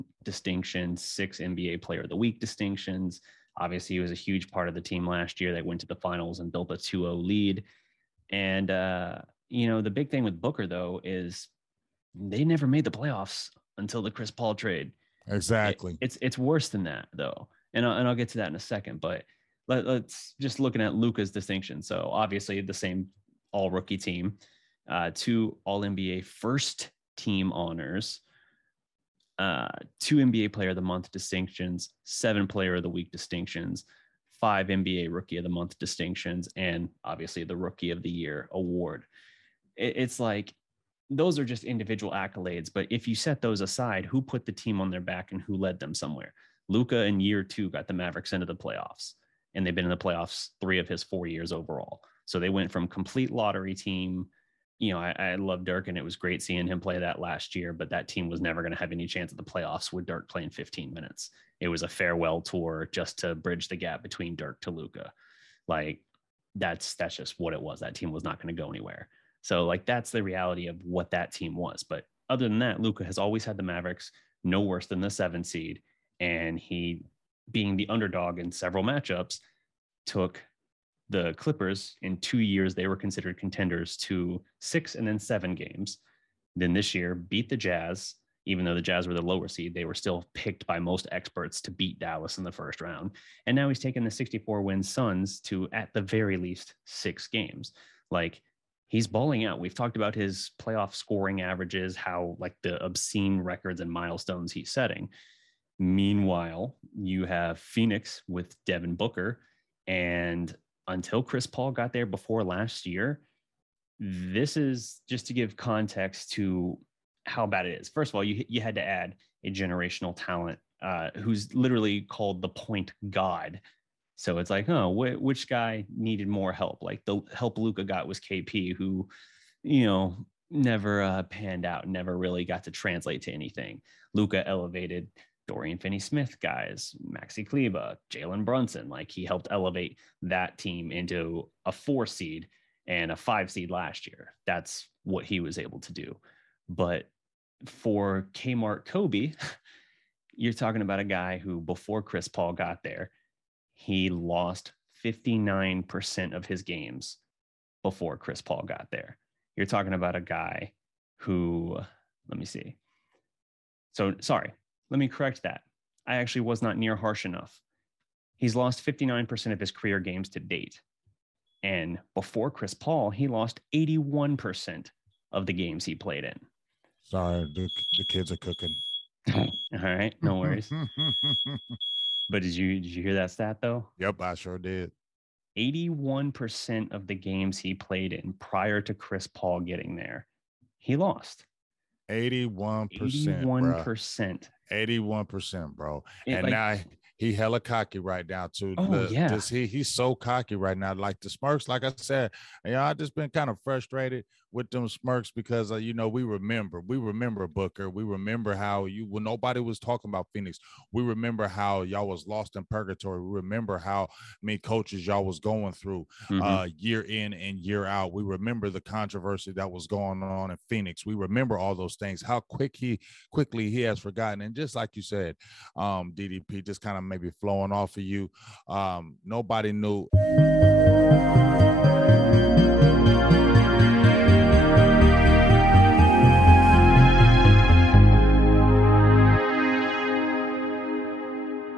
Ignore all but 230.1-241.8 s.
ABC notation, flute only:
X:1
M:4/4
L:1/8
Q:1/4=123
K:Ab
V:1 name="Flute"
e4 f2 e d- | d3 z4 z | e4 f2 g2 | a6 z2 |
z8 | z8 |]